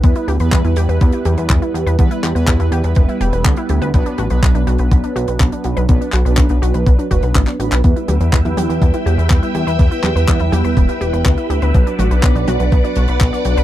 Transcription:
<<
  \new Staff \with { instrumentName = "String machine" } { \time 4/4 \key e \dorian \tempo 4 = 123 << { r1 | r1 | r1 | r1 |
<e'' g'' e'''>1~ | <e'' g'' e'''>1 | <d'' fis'' d'''>1 | } \\ { r1 | r1 | r1 | r1 |
b'1~ | b'1~ | b'1 | } >> }
  \new Staff \with { instrumentName = "Synth arpeggio sound" } { \time 4/4 \key e \dorian b16 e'16 g'16 b'16 b16 e'16 g'16 b'16 b16 e'16 g'16 b'16 b16 e'16 g'16 b'16 | b16 e'16 g'16 b'16 b16 e'16 g'16 b'16 b16 e'16 g'16 b'16 b16 e'16 g'16 b'16 | b16 d'16 fis'16 b'16 b16 d'16 fis'16 b'16 b16 d'16 fis'16 b'16 b16 d'16 fis'16 b'16 | b16 d'16 fis'16 b'16 b16 d'16 fis'16 b'16 b16 d'16 fis'16 b'16 b16 d'16 fis'16 b'16 |
b16 e'16 g'16 b'16 b16 e'16 g'16 b'16 b16 e'16 g'16 b'16 b16 e'16 g'16 b'16 | b16 e'16 g'16 b'16 b16 e'16 g'16 b'16 b16 e'16 g'16 b'16 b16 e'16 g'16 b'16 | b16 d'16 fis'16 b'16 b16 d'16 fis'16 b'16 b16 d'16 fis'16 b'16 b16 d'16 fis'16 b'16 | }
  \new Staff \with { instrumentName = "Analog polysynth" } { \time 4/4 \key e \dorian <g b e' b'>8. <g b e' b'>2.~ <g b e' b'>16 | <g b e' b'>8. <g b e' b'>2.~ <g b e' b'>16 | <fis b d' b'>8. <fis b d' b'>2.~ <fis b d' b'>16 | <fis b d' b'>8. <fis b d' b'>4.~ <fis b d' b'>16 <fis b d' b'>4 <fis b d' b'>8 |
<g b e' b'>8. <g b e' b'>2.~ <g b e' b'>16 | <g b e' b'>8. <g b e' b'>2.~ <g b e' b'>16 | <fis b d' b'>8. <fis b d' b'>2.~ <fis b d' b'>16 | }
  \new Staff \with { instrumentName = "Analog synth bass" } { \clef bass \time 4/4 \key e \dorian e,16 r16 d,16 e,16 e,16 e,16 e,16 e,16 e,16 r16 e,16 e,16 e,16 r16 e,16 e,16 | e,16 r16 e,16 e,16 e,16 e,16 e,16 e,16 e,,16 r16 e,,16 e,,16 d,16 r16 d,16 d,16 | b,,16 r16 a,,16 b,,16 b,,16 b,,16 b,,16 b,,16 b,,16 r16 b,,16 b,,16 b,,16 r16 b,,16 b,,16 | b,,16 r16 b,,16 b,,16 b,,16 b,,16 b,,16 b,,16 b,,16 r16 fis,,16 b,,16 a,,16 r16 a,,16 b,,16 |
e,16 r16 d,16 e,16 e,16 e,16 e,16 e,16 e,16 r16 e,16 e,16 e,16 r16 e,16 e,16 | e,16 r16 e,16 e,16 e,16 e,16 e,16 e,16 e,,16 r16 e,,16 e,,16 d,16 r16 d,16 d,16 | b,,16 r16 a,,16 b,,16 b,,16 b,,16 b,,16 b,,16 b,,16 r16 b,,16 b,,16 b,,16 r16 b,,16 b,,16 | }
  \new DrumStaff \with { instrumentName = "Drums" } \drummode { \time 4/4 <hh bd>16 hh16 hh16 hh16 <hc hh bd>16 hh16 hh16 hh16 <hh bd>16 hh16 hh16 hh16 <hc hh bd>16 hh16 hh16 hh16 | <hh bd>16 hh16 <hc hh>16 hh16 <hc hh bd>16 hh16 hh16 hh16 <hh bd>16 hh16 hh16 hh16 <hc hh bd>16 hh16 hh16 hh16 | <hh bd>16 hh16 hh16 hh16 <hc hh bd>16 hh16 hh16 hh16 <hh bd>16 hh16 hh16 hh16 <hc hh bd>16 hh16 hh16 hh16 | <hh bd>16 hh16 <hc hh>16 hh16 <hc hh bd>16 hh16 hh16 hh16 <hh bd>16 hh16 <hh bd>16 hh16 <hc hh bd>16 <hc hh>16 hh16 <hc hh>16 |
<hh bd>16 hh16 <hh tommh>16 hh16 <hc hh bd>16 <hh tommh>16 <hh tommh>16 hh16 <hh bd>16 hh16 hh16 hh16 <hc hh bd>16 hh16 hh16 hh16 | <hh bd>16 hh16 <hc hh tommh>16 hh16 <hc hh bd>16 <hh tommh>16 <hh tommh>16 hh16 <hh bd>16 hh16 hh16 hh16 <hc hh bd>16 hh16 hh16 hh16 | <hh bd>16 hh16 <hh tommh>16 hh16 <hc hh bd>16 <hh tommh>16 <hh tommh>16 hh16 <hh bd>16 hh16 hh16 hh16 <hc hh bd>16 hh16 hh16 hh16 | }
>>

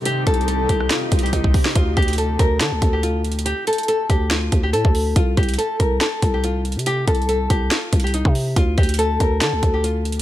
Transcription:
<<
  \new Staff \with { instrumentName = "Nylon-string guitar" } { \time 4/4 \key d \phrygian \tempo 4 = 141 g'8 a'8 a'8 g'8 f'8. g'16 ees'8 r8 | f'8 g'8 a'8 bes'8 a'8. g'16 f'8 r8 | g'8 a'8 a'8 g'8 f'8. g'16 a'8 r8 | f'8 g'8 a'8 bes'8 a'8. g'16 f'8 r8 |
g'8 a'8 a'8 g'8 f'8. g'16 ees'8 r8 | f'8 g'8 a'8 bes'8 a'8. g'16 f'8 r8 | }
  \new Staff \with { instrumentName = "Ambient pad" } { \time 4/4 \key d \phrygian <c c' ees' g'>1 | r1 | r1 | r1 |
r1 | r1 | }
  \new Staff \with { instrumentName = "808-style bass" } { \clef bass \time 4/4 \key d \phrygian c8 c,4 c,8 r8 c,8 c,8 r8 | d,8 d,4 d,8 d16 d,16 d,4.~ | d,16 r4 r16 d,4 d,8 a,16 d,8. | c,8 c,8 r8 c,8 r8 c,4~ c,16 c16~ |
c8 c,4 c,8 r8 c,8. c8. | d,8 d,4 d,8 d16 d,16 d,4. | }
  \new DrumStaff \with { instrumentName = "Drums" } \drummode { \time 4/4 \tuplet 3/2 { hh16 r16 r16 <hh bd>16 hh16 hh16 } hh8 <hh bd>16 ss16 \tuplet 3/2 { <hh sn>16 r16 r16 <hh bd>16 hh16 hh16 } <hh bd>16 bd16 <hho bd>16 sn16 | <hh bd>8 <hh bd>32 hh32 hh32 hh32 hh8 <hh bd>8 <hh sn>8 <hh bd>8 \tuplet 3/2 { hh16 r16 r16 hh16 hh16 hh16 } | hh8 hh32 hh32 hh32 hh32 hh8 <hh bd>8 <hh sn>8 <hh bd>8 hh16 bd16 hho8 | <hh bd>8 <hh bd>32 hh32 hh32 hh32 hh8 <hh bd>8 <hh sn>8 <hh bd>8 \tuplet 3/2 { hh16 r16 r16 hh16 hh16 hh16 } |
\tuplet 3/2 { hh16 r16 r16 <hh bd>16 hh16 hh16 } hh8 <hh bd>8 \tuplet 3/2 { <hh sn>16 r16 r16 <hh bd>16 hh16 hh16 } hh16 bd16 hho8 | <hh bd>8 <hh bd>32 hh32 hh32 hh32 hh8 <hh bd>8 <hh sn>8 <hh bd>8 \tuplet 3/2 { hh16 r16 r16 hh16 hh16 r16 } | }
>>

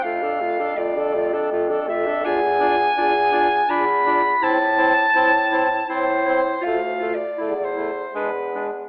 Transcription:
<<
  \new Staff \with { instrumentName = "Soprano saxophone" } { \time 3/4 \key a \minor \tempo 4 = 82 f''4 d''4 r8 e''8 | gis''2 b''4 | a''2 c''4 | \tuplet 3/2 { f''4 d''8~ d''8 c''4 } b'8 r8 | }
  \new Staff \with { instrumentName = "Clarinet" } { \time 3/4 \key a \minor f'16 a'16 f'16 a'16 f'16 a'16 f'16 a'16 f'16 a'16 f'16 a'16 | f'8 f'8 f'8 f'8 f'8 f'8 | e'8 e'8 e'8 e'8 e'8 e'8 | f'8 f'8 e'8 e'8 d'8 d'8 | }
  \new Staff \with { instrumentName = "Tenor saxophone" } { \time 3/4 \key a \minor a16 d'16 a16 d'16 a16 d'16 a16 d'16 a16 d'16 a16 d'16 | d'8 d'8 d'8 d'8 d'8 d'8 | c'8 c'8 c'8 c'8 c'8 c'8 | a8 a8 a8 a8 gis8 gis8 | }
  \new Staff \with { instrumentName = "Bass clarinet" } { \clef bass \time 3/4 \key a \minor f,2. | e,4 e,4 e,4 | a,4 a,4 a,4 | d,4 e,4 e,4 | }
>>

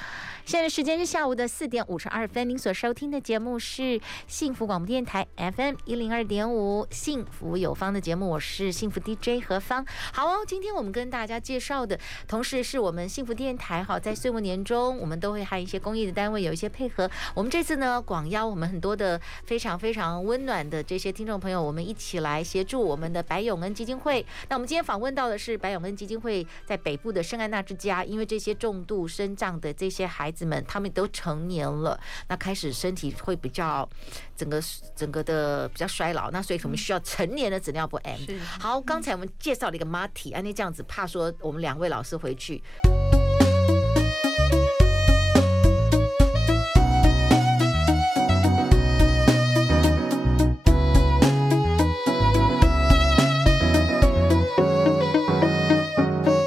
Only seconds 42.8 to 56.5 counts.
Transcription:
<<
  \new Staff \with { instrumentName = "Violin" } { \time 7/8 \key b \mixolydian \tempo 4 = 107 cis''2 dis''4 cis''8 | dis''4 cis''4 cis''8. dis''16 e''8 | fis''8 dis''8 fis''8 e''8 fis''8. e''16 fis''8 | dis''2. r8 |
b'4 gis'4 b'4. | e''4. dis''4 cis''8 b'8 | cis''8. b'8. dis''4 r8 cis''8 | }
  \new Staff \with { instrumentName = "Synth arpeggio sound" } { \time 7/8 \key b \mixolydian fis'8 cis'8 cis'8 e'8 dis'8 cis'8 e'8 | fis'8 cis'8 cis'8 e'8 dis'8 cis'8 e'8 | fis'8 dis'8 dis'8 e'8 dis'8 cis'8 dis'8 | fis'8 dis'8 dis'8 e'8 dis'8 cis'8 dis'8 |
e'8 cis'8 cis'8 e'8 dis'8 cis'8 e'8 | e'8 cis'8 cis'8 e'8 dis'8 cis'8 e'8 | fis'8 dis'8 dis'8 e'8 dis'8 cis'8 dis'8 | }
  \new Staff \with { instrumentName = "Grand piano" } { \clef bass \time 7/8 \key b \mixolydian r2. r8 | r2. r8 | <cis fis b dis'>4. r4 <cis fis b dis'>16 r16 <cis fis b dis'>16 <cis fis b dis'>16~ | <cis fis b dis'>4~ <cis fis b dis'>16 r8 <cis fis b dis'>16 r16 <cis fis b dis'>8. r8 |
<cis fis b e'>4. r4 <cis fis b e'>16 r16 <cis fis b e'>16 <cis fis b e'>16~ | <cis fis b e'>4~ <cis fis b e'>16 r8 <cis fis b e'>16 r16 <cis fis b e'>8. r8 | <fis, dis gis cis' fis'>8. r8 <fis, dis gis cis' fis'>8. r8 <fis, dis gis cis' fis'>8. r16 | }
  \new Staff \with { instrumentName = "Picked electric bass" } { \clef bass \time 7/8 \key b \mixolydian fis,,4 fis,8. a,,8 r8 cis,8 r16 | fis,,4 fis,8. a,,8 r8 a,,8 r16 | b,,4 b,8. dis,8 r8 fis,8 r16 | b,,4 b,8. dis,8 r8 b,,8 r16 |
cis,4 cis8. e,8 r8 gis,,8 r16 | cis,4 cis8. e,8 r8 eis,8 r16 | r2. r8 | }
  \new DrumStaff \with { instrumentName = "Drums" } \drummode { \time 7/8 <hh bd>8 <hh bd>8 <hh sn>8 hh8 <hh sn>8 hh8 hh8 | <hh bd>8 <hh bd>8 <hh sn>8 <hh bd>8 hh8 <hh bd sn>8 hh8 | <hh bd>8 <hh bd>8 <hh sn>8 <hh sn>8 hh8 hh8 hh8 | <hh bd>8 <hh bd>8 <hh sn>8 hh8 hh8 hh8 hh8 |
<hh bd>8 <hh bd>8 <hh sn>8 hh8 hh8 hh8 hh8 | <hh bd>8 <hh bd>8 <hh sn>8 <hh bd sn>8 hh8 <hh bd>8 hh8 | r4 r4 r4. | }
>>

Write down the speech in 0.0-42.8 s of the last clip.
现在时间是下午的四点五十二分，您所收听的节目是幸福广播电台 FM 一零二点五，幸福有方的节目，我是幸福 DJ 何芳。好哦，今天我们跟大家介绍的同时是我们幸福电台哈，在岁末年终，我们都会和一些公益的单位有一些配合。我们这次呢，广邀我们很多的非常非常温暖的这些听众朋友，我们一起来协助我们的白永恩基金会。那我们今天访问到的是白永恩基金会在北部的圣安娜之家，因为这些重度身障的这些孩子。们他们都成年了，那开始身体会比较整个 整个的比较衰老，那所以可能需要成年的纸尿布 M。好，刚才我们介绍了一个 Marty，安妮这样子，怕说我们两位老师回去